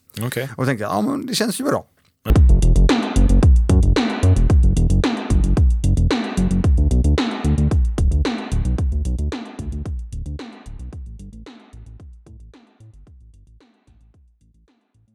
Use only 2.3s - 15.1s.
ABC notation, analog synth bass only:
X:1
M:4/4
L:1/16
Q:1/4=112
K:Bm
V:1 name="Analog synth bass" clef=bass
z F,,, E,,, F,,, z2 F,,, F,,, z2 F,, F,,, z2 F,, E,,, | z F,,, E,,, F,,, z2 F,,, F,,, z2 F,,, E,,, z2 F,,, F,,, | z D,, B,,, D,, z2 D,, D,, z2 D,,, D,, z2 D,,, B,,, | z D,, B,,, D,, z2 D,, D,, z2 D,,, D,, z2 D,,, B,,, |
z A,,, G,,, A,,, z2 A,,, A,,, z2 A,, A,,, z2 A,, G,,, | z A,,, G,,, A,,, z2 A,,, A,,, z2 A,,, A,,, z2 A,,, A,, |]